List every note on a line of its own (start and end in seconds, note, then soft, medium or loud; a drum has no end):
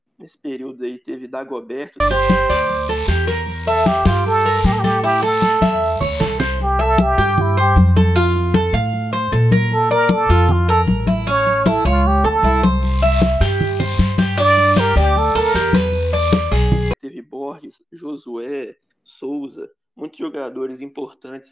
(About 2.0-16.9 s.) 2.00 2.43 G1 medium
2.00 2.13 D5 loud
2.10 2.48 G4 medium
2.10 2.89 C5 medium
2.10 high conga soft
2.30 high conga medium
2.30 short guiro medium
2.49 3.04 D2 medium
2.49 2.87 D5 medium
2.49 short guiro medium
2.69 high conga soft
2.69 long guiro medium
2.88 3.08 A4 medium
2.88 high conga soft
3.07 4.00 E2 medium
3.07 3.27 G4 medium
3.07 high conga soft
3.07 short guiro medium
3.27 3.65 A#4 medium
3.27 high conga soft
3.27 short guiro medium
3.47 high conga soft
3.47 long guiro medium
3.67 3.88 A4 medium
3.67 4.05 E5 medium
3.67 high conga soft
3.86 4.06 G4 medium
3.86 high conga medium
3.86 short guiro medium
4.05 4.60 G2 medium
4.05 4.25 F4 medium
4.05 4.44 G4 medium
4.05 high conga medium
4.05 short guiro medium
4.26 4.67 A4 medium
4.26 high conga soft
4.26 long guiro medium
4.45 4.83 A#4 medium
4.45 high conga soft
4.64 5.56 A2 medium
4.64 4.74 G4 medium
4.64 high conga medium
4.64 short guiro medium
4.73 4.81 A4 medium
4.79 5.04 G4 medium
4.84 5.03 A4 medium
4.84 high conga medium
4.84 short guiro medium
5.04 5.22 E4 medium
5.04 5.26 G4 medium
5.04 high conga soft
5.04 long guiro medium
5.22 5.60 A4 medium
5.22 6.02 A4 medium
5.22 high conga soft
5.42 high conga medium
5.42 short guiro medium
5.61 5.98 E2 medium
5.61 6.00 E5 medium
5.61 high conga medium
5.61 short guiro medium
5.82 long guiro medium
6.01 6.19 D2 medium
6.01 6.20 C#5 medium
6.01 low conga medium
6.20 7.12 C2 medium
6.20 6.39 A4 medium
6.20 low conga medium
6.20 short guiro medium
6.40 6.59 C5 medium
6.40 low conga medium
6.40 short guiro medium
6.60 6.83 G4 medium
6.60 high conga soft
6.79 7.03 A4 medium
6.79 7.17 E5 medium
6.79 high conga soft
6.98 7.43 G4 medium
6.98 high conga loud
7.18 7.72 G2 medium
7.18 7.56 G4 medium
7.18 high conga soft
7.38 7.59 E4 medium
7.38 high conga soft
7.38 low conga medium
7.57 7.77 G4 medium
7.57 7.95 C5 medium
7.57 high conga soft
7.76 8.68 F2 medium
7.76 high conga medium
7.96 8.15 A4 medium
7.96 high conga medium
8.16 8.53 F4 medium
8.16 high conga soft
8.36 high conga soft
8.54 8.73 A4 medium
8.54 high conga medium
8.73 9.28 A2 medium
8.73 9.11 F5 medium
8.73 high conga soft
8.93 high conga soft
9.13 9.31 C5 medium
9.13 high conga soft
9.32 10.23 A#2 medium
9.32 9.51 A4 medium
9.32 high conga soft
9.51 9.90 A#4 medium
9.51 high conga medium
9.71 9.91 A4 medium
9.71 high conga soft
9.90 10.15 A#4 medium
9.90 10.28 D5 medium
9.90 high conga soft
10.09 10.54 A4 medium
10.09 high conga medium
10.29 10.84 F2 medium
10.29 10.67 F4 medium
10.29 high conga soft
10.49 10.69 F4 medium
10.49 high conga soft
10.49 low conga medium
10.68 10.81 A4 medium
10.68 11.06 A#4 medium
10.68 high conga soft
10.87 11.79 A1 medium
10.87 high conga medium
11.07 11.26 E4 medium
11.07 high conga medium
11.27 11.65 C#4 medium
11.27 11.69 C#5 medium
11.27 high conga soft
11.47 high conga soft
11.66 11.85 E4 medium
11.66 11.86 A4 medium
11.66 high conga medium
11.85 12.21 C#2 medium
11.85 12.09 F4 medium
11.85 12.23 C#5 medium
11.85 high conga soft
12.05 12.27 G4 medium
12.05 high conga soft
12.24 12.42 D2 medium
12.24 12.43 A4 medium
12.24 12.64 A4 medium
12.24 high conga soft
12.43 13.34 C2 medium
12.43 12.63 E4 medium
12.43 high conga soft
12.63 13.01 C5 medium
12.63 high conga medium
12.83 high conga soft
12.83 long guiro medium
13.02 13.40 E5 medium
13.02 high conga soft
13.22 high conga medium
13.22 short guiro medium
13.40 13.95 G2 medium
13.40 13.79 G4 medium
13.40 high conga soft
13.40 short guiro medium
13.60 high conga soft
13.60 low conga medium
13.60 long guiro medium
13.80 14.17 C5 medium
13.80 high conga soft
13.80 low conga medium
13.99 14.90 G2 medium
13.99 high conga medium
13.99 short guiro medium
14.18 14.37 G4 medium
14.18 high conga medium
14.18 short guiro medium
14.37 14.75 D4 medium
14.37 14.81 D5 loud
14.37 high conga soft
14.37 long guiro medium
14.57 high conga soft
14.76 14.96 G4 medium
14.76 14.98 A#4 medium
14.76 high conga medium
14.76 short guiro medium
14.96 15.32 D2 medium
14.96 15.20 G4 medium
14.96 15.34 D5 medium
14.96 high conga soft
14.96 short guiro medium
15.16 15.38 A4 medium
15.16 high conga soft
15.16 long guiro medium
15.35 15.53 D2 medium
15.35 15.54 A4 medium
15.35 15.74 A#4 medium
15.35 high conga soft
15.54 16.46 E2 medium
15.54 15.74 G4 medium
15.54 high conga soft
15.54 short guiro medium
15.73 16.12 B4 medium
15.73 high conga medium
15.73 short guiro medium
15.92 high conga soft
15.92 long guiro medium
16.13 16.51 D5 medium
16.13 high conga soft
16.32 high conga loud
16.32 short guiro medium
16.51 16.94 B1 medium
16.51 16.89 G#4 medium
16.51 high conga soft
16.51 short guiro medium
16.72 high conga soft
16.72 low conga medium
16.72 long guiro medium